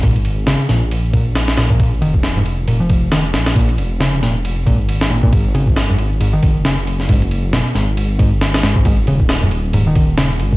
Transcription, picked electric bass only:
X:1
M:4/4
L:1/16
Q:"Swing 16ths" 1/4=136
K:Bbm
V:1 name="Picked electric bass" clef=bass
B,, z3 D,2 B,, z3 B,, z3 B,, B,, | B,, z E, z2 A,, z2 B,, F,3 E, z3 | B,, z3 D,2 B,, z3 B,, z3 B,, B,, | A,, z D, z2 G,, z2 A,, E,3 D, z3 |
A,, z3 _C,2 A,, z3 A,, z3 A,, A,, | A,, z D, z2 G,, z2 A,, E,3 D, z3 |]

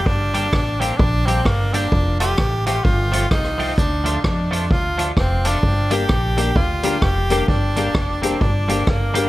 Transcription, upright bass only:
X:1
M:4/4
L:1/8
Q:"Swing" 1/4=129
K:Gm
V:1 name="Upright bass" clef=bass
G,,,2 A,,,2 B,,,2 G,,,2 | F,,,2 A,,,2 G,,,2 C,,2 | D,,2 F,,2 D,,2 F,,,2 | G,,,2 B,,,2 D,,2 F,,,2 |
G,,,2 F,,,2 G,,,2 G,,,2 |]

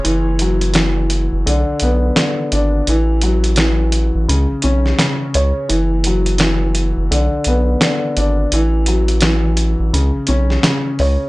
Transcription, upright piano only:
X:1
M:4/4
L:1/8
Q:"Swing 16ths" 1/4=85
K:Bdor
V:1 name="Upright piano" clef=bass
E, F, E,2 D, B, D, D | E, F, E,2 C, C C, c | E, F, E,2 D, B, D, D | E, F, E,2 C, C C, c |]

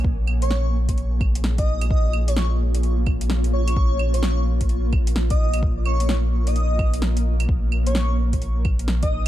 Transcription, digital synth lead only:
X:1
M:4/4
L:1/16
Q:"Swing 16ths" 1/4=129
K:Bbm
V:1 name="Digital synth lead"
z3 d2 z8 e2 z | e2 z d d z8 z d2- | d3 d2 z8 e2 z | z2 d2 z3 e4 z4 z |
z3 d2 z8 e2 z |]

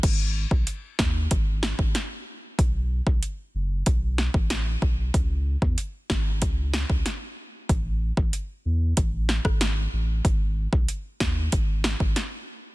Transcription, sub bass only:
X:1
M:4/4
L:1/16
Q:1/4=94
K:Alyd
V:1 name="Sub bass" clef=bass
G,,,3 B,,, z2 D,,2 G,,,3 G,,, z4 | B,,,3 B,,, z2 F,,,2 B,,,3 A,,,3 B,,,2 | C,,3 E,, z2 G,,,2 C,,3 C,, z4 | A,,,3 A,,, z2 E,,2 A,,,3 G,,,3 A,,,2 |
G,,,3 B,,, z2 D,,2 G,,,3 G,,, z4 |]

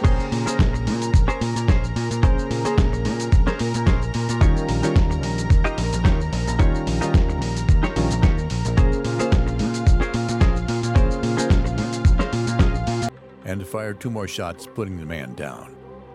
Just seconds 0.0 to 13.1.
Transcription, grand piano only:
X:1
M:4/4
L:1/16
Q:"Swing 16ths" 1/4=110
K:Bbdor
V:1 name="Grand piano"
[D,B,Ac]3 [D,B,Ac]12- [D,B,Ac] | [D,B,Ac]3 [D,B,A]12- [D,B,A] | [E,G,DF]3 [E,G,DF]12- [E,G,DF] | [E,G,DF]3 [E,G,DF]6- [E,G,DF] [E,G,DF] z4 z |
[D,B,Ac]3 [D,B,Ac]12- [D,B,Ac] | [D,B,Ac]3 [D,B,Ac]12- [D,B,Ac] |]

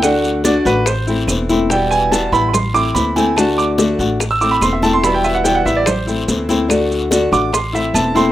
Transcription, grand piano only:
X:1
M:4/4
L:1/16
Q:1/4=144
K:Ador
V:1 name="Grand piano"
f4 d2 B2 c4 z4 | g2 ^g2 a2 b2 [bc']2 d'2 b2 g2 | a2 d'2 z4 z e' d' b c' e a c' | b g e f g f e d c8 |
z6 d'2 c'2 e2 a2 c'2 |]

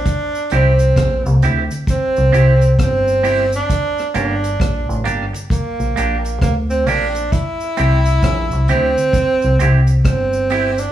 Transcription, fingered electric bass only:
X:1
M:4/4
L:1/16
Q:"Swing 16ths" 1/4=66
K:Cmix
V:1 name="Fingered electric bass" clef=bass
z2 C,,2 B,,, C,, D,, z2 C,, C,,2 G,,,4 | z2 G,,,2 B,,, A,,, G,,, z2 B,,, B,,,2 D,,2 B,,,2 | z2 C,,2 B,,, C,, D,, z2 C,, C,,2 G,,,4 |]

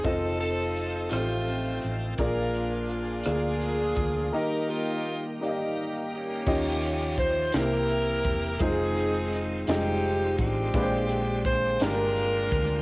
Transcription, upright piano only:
X:1
M:6/8
L:1/8
Q:3/8=56
K:Fm
V:1 name="Upright piano"
[CF=Ae]3 [CFGAc]3 | [B,,B,FA=d]3 [B,FAd]3 | [E,B,EGe]3 [B,EG=de]3 | [E,DFGe]3 [C,B,=EGc]3 |
[A,EFc]3 [G,A,EFe]3 | [B,,A,=DG_c=c]3 [A,DGB]3 |]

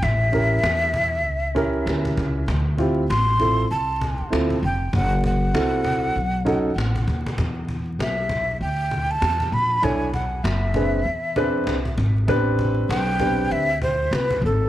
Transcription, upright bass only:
X:1
M:4/4
L:1/16
Q:"Swing 16ths" 1/4=98
K:Am
V:1 name="Upright bass" clef=bass
A,,,4 E,,4 ^C,,4 D,,2 C,,2 | D,,4 A,,,4 C,,3 z D,,2 F,,,2 | ^F,,,4 C,,4 B,,,4 A,,,2 ^D,,2 | E,,4 B,,,4 D,,4 E,,2 _B,,,2 |
B,,,4 ^F,,,4 E,,4 C,,2 ^G,,,2 | A,,,4 B,,,4 D,,4 C,,2 ^G,,,2 |]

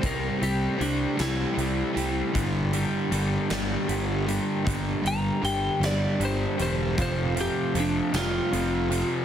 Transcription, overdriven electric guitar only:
X:1
M:6/8
L:1/8
Q:3/8=52
K:Gdor
V:1 name="Overdriven electric guitar" clef=bass
[C,G,C] [C,G,C] [C,G,C] [C,G,C] [C,G,C] [C,G,C] | [G,,D,G,] [G,,D,G,] [G,,D,G,] [G,,D,G,] [G,,D,G,] [G,,D,G,] | [G,,D,G,] [G,,D,G,] [G,,D,G,] [G,,D,G,] [G,,D,G,] [G,,D,G,] | [F,,C,F,] [F,,C,F,] [F,,C,F,] [F,,C,F,] [F,,C,F,] [F,,C,F,] |]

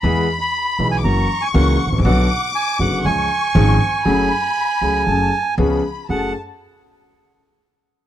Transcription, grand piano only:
X:1
M:4/4
L:1/16
Q:1/4=119
K:F#m
V:1 name="Grand piano" clef=bass
[E,,E,G,B,G]2 z4 [B,,,B,,E,G,B,G]2 [F,,E,F,^A,CF]2 z2 [C,,C,E,A,CF]2 z/2 G,,,/2 =A,,,/2 ^A,,,/2 | [B,,,B,,D,F,B,F]2 z4 [F,,,F,,D,F,B,F]2 [C,,C,^E,G,CG]2 z2 [G,,,G,,E,G,CG]2 z2 | [F,,F,A,CG]2 z4 [C,,C,F,A,CG]2 [F,,F,A,CG]2 z2 [C,,C,^E,B,CG]2 z2 | [F,,A,FG]2 z12 z2 |]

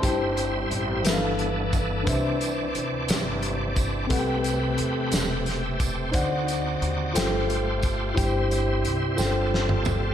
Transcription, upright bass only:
X:1
M:6/8
L:1/8
Q:3/8=59
K:C
V:1 name="Upright bass" clef=bass
G,,,2 A,,, G,,,3 | C,,2 D,, G,,,3 | C,,2 E,, E,,,3 | D,,2 _E,, G,,,3 |
G,,,2 C,, G,,,3 |]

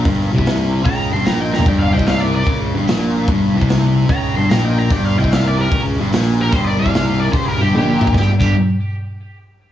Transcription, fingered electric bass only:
X:1
M:4/4
L:1/8
Q:"Swing" 1/4=148
K:Gm
V:1 name="Fingered electric bass" clef=bass
G,,, C,,3 ^C,, G,,, B,,,2 | G,,, C,,3 ^C,, G,,, B,,,2 | G,,, C,,3 ^C,, G,,, B,,,2 | G,,, C,,3 ^C,, G,,, B,,,2 |
G,,, C,,3 ^C,, G,,, B,,,2 | G,,, G,,, z6 |]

